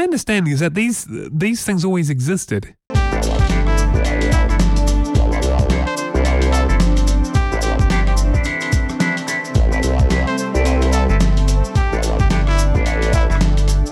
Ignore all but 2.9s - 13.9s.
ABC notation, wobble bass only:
X:1
M:4/4
L:1/16
Q:"Swing 16ths" 1/4=109
K:Ephr
V:1 name="Wobble bass" clef=bass
z A,,,2 z4 A,,,4 z4 z | A,,,2 C,,3 z2 C,,4 z4 z | z A,,,2 z12 z | A,,,2 C,,3 z2 C,,4 z4 z |
z A,,,2 z4 A,,,4 z4 z |]